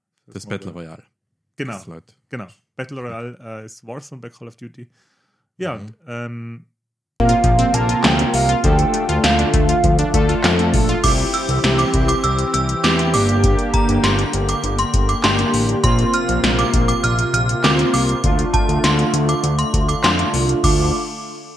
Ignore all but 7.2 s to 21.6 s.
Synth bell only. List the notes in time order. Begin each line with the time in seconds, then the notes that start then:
11.04 D6
11.34 E6
11.78 D6
12.08 D6
12.24 E6
12.54 E6
12.84 D6
13.14 D6
13.74 A#5
14.04 C6
14.49 D6
14.79 C6
15.09 D6
15.24 C6
15.84 C6
16.14 F6
16.59 D6
16.88 D6
17.04 F6
17.34 F6
17.64 D6
17.94 D6
18.54 A5
18.84 C6
19.29 D6
19.59 C6
19.89 D6
20.04 C6
20.64 D6